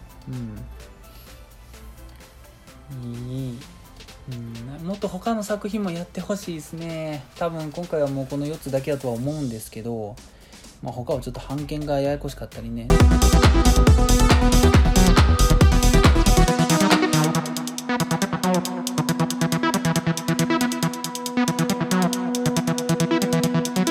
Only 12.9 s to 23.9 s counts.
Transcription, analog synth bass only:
13.11 13.17 B1 medium
13.22 13.28 B1 loud
13.33 13.39 B1 medium
13.54 13.61 A1 medium
13.65 13.72 A1 loud
13.76 13.83 A1 medium
13.98 14.04 E1 medium
14.09 14.15 E1 loud
14.20 14.26 E1 medium
14.41 14.48 E1 medium
14.52 14.59 E1 loud
14.63 14.69 E2 loud
14.85 14.91 E1 medium
14.96 15.02 E1 loud
15.07 15.13 E1 loud
15.28 15.35 E2 medium
15.39 15.46 F#1 loud
15.50 15.56 E1 medium
15.72 15.78 E1 medium
15.83 15.89 E1 loud
15.93 16.00 E1 medium
16.15 16.22 E1 medium
16.26 16.33 E1 loud
16.37 16.43 E1 medium

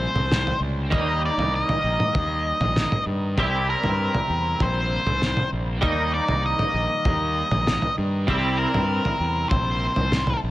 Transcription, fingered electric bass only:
0.15 0.52 C2 medium
0.60 0.93 C#2 medium
0.93 1.29 D#2 loud
1.37 1.62 C2 medium
1.84 1.96 A#1 medium
2.15 2.51 D#2 medium
2.60 2.85 A#1 medium
3.06 3.39 G2 medium
3.37 3.74 C2 medium
3.84 4.08 G2 medium
4.30 4.54 E2 medium
4.60 4.97 A#1 medium
5.06 5.43 C2 medium
5.52 5.83 A#1 medium
5.83 6.19 D#2 loud
6.29 6.53 C2 medium
6.74 6.86 A#1 medium
7.05 7.42 D#2 medium
7.51 7.76 A#1 medium
7.98 8.30 G2 medium
8.28 8.65 C2 medium
8.74 8.99 G2 medium
9.20 9.44 E2 medium
9.51 9.88 A#1 medium
9.97 10.34 C2 medium
10.43 10.50 A#1 medium

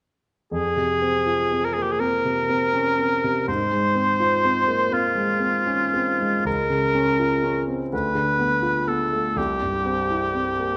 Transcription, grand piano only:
0.51 3.44 F2 soft
0.77 1.17 C3 soft
1.02 1.42 C4 soft
1.26 1.66 F4 soft
1.52 1.91 C4 soft
1.76 2.01 A#3 soft
2.00 2.40 C4 soft
2.25 2.65 C3 soft
2.49 2.89 C4 soft
2.74 2.99 C#4 soft
2.99 3.38 C4 soft
3.24 3.48 C3 soft
3.48 6.42 G#2 soft
3.71 4.11 G#3 soft
3.95 4.35 C4 soft
4.20 4.59 F4 soft
4.45 4.83 C4 soft
4.68 4.92 A#3 soft
4.91 5.31 C4 soft
5.15 5.57 G#3 soft
5.40 5.83 C4 soft
5.67 5.94 C#4 soft
5.94 6.36 C4 soft
6.20 6.46 G#3 soft
6.45 7.88 C#2 soft
6.70 7.10 C#3 soft
6.95 7.34 C#4 soft
7.19 7.58 F4 soft
7.43 7.82 C#4 soft
7.68 7.92 C4 soft
7.93 9.33 D2 soft
8.15 8.54 D3 soft
8.39 8.78 B3 soft
8.62 9.02 F4 soft
8.88 9.27 B3 soft
9.12 9.37 A3 soft
9.36 10.76 C2 soft
9.62 10.01 G2 soft
9.86 10.25 C4 soft
10.10 10.50 E4 soft
10.34 10.74 C4 soft
10.60 10.76 A#3 soft

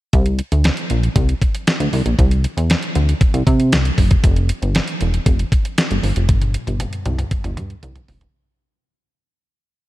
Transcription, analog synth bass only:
0.13 0.41 C2 loud
0.52 0.70 D2 medium
0.91 1.09 A#1 medium
1.16 1.34 C2 loud
1.80 1.89 D2 medium
1.93 2.02 C2 loud
2.06 2.15 A#1 medium
2.19 2.46 C2 loud
2.57 2.75 E2 medium
2.96 3.14 D2 medium
3.34 3.43 C2 loud
3.47 3.74 C3 medium
3.73 3.91 C2 medium
3.98 4.16 F#1 medium
4.24 4.51 F1 loud
4.62 4.80 G1 medium
5.01 5.19 E1 medium
5.26 5.45 F1 medium
5.90 6.00 G1 medium
6.03 6.12 G1 medium
6.16 6.30 F1 medium
6.29 6.56 G1 loud
6.67 6.86 G1 medium
7.06 7.24 C2 medium
7.44 7.59 G1 loud
7.57 7.76 G2 medium
7.83 8.01 C2 loud
8.09 8.27 F1 medium

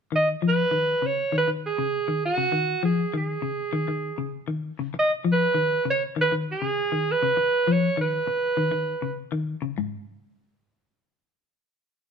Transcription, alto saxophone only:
0.16 0.28 D#5 medium
0.48 1.08 B4 medium
1.06 1.35 C#5 medium
1.38 1.50 B4 medium
1.66 2.21 G#4 medium
2.26 2.81 F#4 medium
2.85 3.13 G#4 medium
3.17 4.33 G#4 medium
4.99 5.12 D#5 loud
5.32 5.85 B4 medium
5.90 6.03 C#5 medium
6.21 6.34 B4 medium
6.52 7.13 G#4 medium
7.11 7.74 B4 loud
7.72 8.00 C#5 medium
8.01 9.16 B4 medium

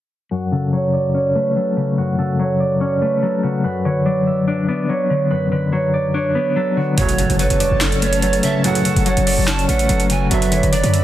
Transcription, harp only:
0.31 1.98 F#4 medium
0.52 1.56 A4 medium
0.73 0.99 C#5 medium
0.93 1.20 D5 medium
1.14 2.39 C#5 medium
1.35 3.01 B4 medium
1.56 2.18 A4 medium
1.98 3.43 F#4 medium
2.19 3.22 A4 medium
2.39 2.66 C#5 medium
2.60 2.86 D5 medium
2.80 3.85 C#5 medium
3.02 3.63 B4 medium
3.22 5.42 A4 medium
3.43 5.87 F#4 medium
3.64 5.30 B4 loud
3.85 4.11 C#5 medium
4.05 4.47 D5 medium
4.27 5.99 E5 medium
4.48 4.68 D5 medium
4.68 4.95 D5 medium
4.89 5.72 C#5 medium
5.30 5.51 B4 medium
5.52 6.35 B4 medium
5.72 5.99 C#5 medium
5.93 6.20 D5 medium
6.14 7.39 C#5 medium
6.35 8.01 B4 medium
6.57 7.19 A4 medium
6.77 6.97 F#4 medium
6.98 8.64 F#4 loud
7.19 8.22 A4 medium
7.39 7.66 C#5 medium
7.60 7.87 D5 medium
7.81 9.06 C#5 medium
8.02 9.68 B4 medium
8.23 8.85 A4 medium
8.65 10.09 F#4 medium
8.85 9.89 A4 medium
9.06 9.32 C#5 medium
9.26 9.53 D5 medium
9.47 10.51 C#5 medium
9.68 10.30 B4 medium
9.89 11.03 A4 medium
10.10 11.03 F#4 medium
10.31 11.03 B4 loud
10.52 10.78 C#5 medium
10.72 11.03 D5 medium
10.94 11.03 E5 medium

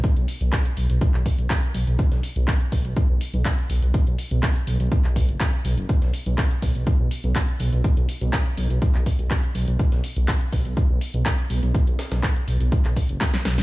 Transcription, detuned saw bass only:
0.17 0.26 B1 medium
0.41 0.50 B1 medium
0.77 0.87 B1 medium
0.90 0.99 B1 medium
1.14 1.23 B1 medium
1.39 1.48 B1 medium
1.75 1.85 B1 medium
1.87 1.97 B1 medium
2.12 2.21 B1 medium
2.36 2.45 B1 medium
2.72 2.82 B1 medium
2.85 2.94 B1 medium
3.09 3.18 B1 medium
3.34 3.43 B1 medium
3.70 3.80 B1 medium
3.82 3.92 B1 medium
4.07 4.16 B1 medium
4.31 4.40 B1 medium
4.67 4.77 B1 medium
4.80 4.89 B1 medium
5.04 5.30 B1 medium
5.29 5.38 F#1 medium
5.65 5.75 B1 loud
5.78 5.87 F#1 medium
6.02 6.11 B1 medium
6.26 6.36 B1 medium
6.62 6.72 B1 medium
6.75 6.84 B1 medium
7.00 7.09 B1 medium
7.24 7.33 B1 medium
7.60 7.70 B1 loud
7.73 7.82 B1 medium
7.97 8.06 B1 medium
8.21 8.31 B1 medium
8.57 8.68 B1 medium
8.70 8.79 B1 medium
8.95 9.04 B1 medium
9.19 9.28 B1 medium
9.55 9.65 B1 medium
9.68 9.77 B1 medium
9.92 10.01 B1 medium
10.17 10.26 B1 medium
10.53 10.63 B1 medium
10.65 10.75 B1 medium
10.90 10.99 B1 medium
11.14 11.23 B1 medium
11.50 11.60 B1 medium
11.63 11.72 B1 medium
11.87 11.96 B1 medium
12.12 12.21 B1 medium
12.48 12.58 B1 medium
12.60 12.70 B1 medium
12.85 12.94 B1 medium
13.09 13.18 F#1 medium
13.45 13.60 B1 loud
13.58 13.63 F#1 medium

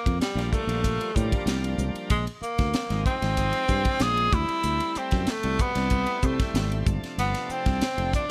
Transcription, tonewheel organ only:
0.37 0.65 F3 medium
0.37 0.65 G3 medium
0.37 0.65 A#3 medium
0.37 0.65 D4 medium
0.68 0.82 F3 medium
0.68 0.82 G3 medium
0.68 0.82 A#3 medium
0.68 0.82 D4 medium
0.83 1.12 F3 medium
0.83 1.12 G3 medium
0.83 1.12 A#3 medium
0.83 1.12 F4 medium
1.15 2.10 F3 medium
1.15 2.10 G3 medium
1.15 2.11 A#3 medium
1.15 2.11 D4 medium
2.90 3.18 F3 medium
2.90 3.18 G#3 medium
2.90 3.18 C4 medium
2.90 3.19 D#4 medium
3.21 3.35 F3 medium
3.21 3.35 G#3 medium
3.21 3.35 C4 medium
3.21 3.35 D#4 medium
3.37 3.65 F3 medium
3.37 3.65 G#3 medium
3.37 3.66 C4 medium
3.37 3.66 D#4 medium
3.69 4.32 F3 medium
3.69 4.33 G#3 medium
3.69 4.32 C4 medium
3.69 4.33 D4 medium
4.32 5.31 G3 medium
4.32 5.31 A3 medium
4.32 5.31 C4 medium
4.32 5.31 E4 medium
5.44 5.72 G3 medium
5.44 5.72 A3 medium
5.44 5.72 C4 medium
5.44 5.72 F#4 medium
5.74 5.88 G3 medium
5.74 5.89 A3 medium
5.74 5.89 C4 medium
5.74 5.89 D4 medium
5.91 6.19 G3 medium
5.91 6.19 A3 medium
5.91 6.20 C4 medium
5.91 6.20 E4 medium
6.23 6.86 G3 medium
6.23 6.85 A3 medium
6.23 6.86 C4 medium
6.23 6.87 E4 medium
6.86 7.84 C3 medium
6.86 7.84 F3 medium
6.86 7.84 A3 medium
6.86 7.85 D4 medium
7.97 8.25 F3 medium
7.97 8.26 A3 medium
7.97 8.26 C4 medium
7.97 8.26 D4 medium

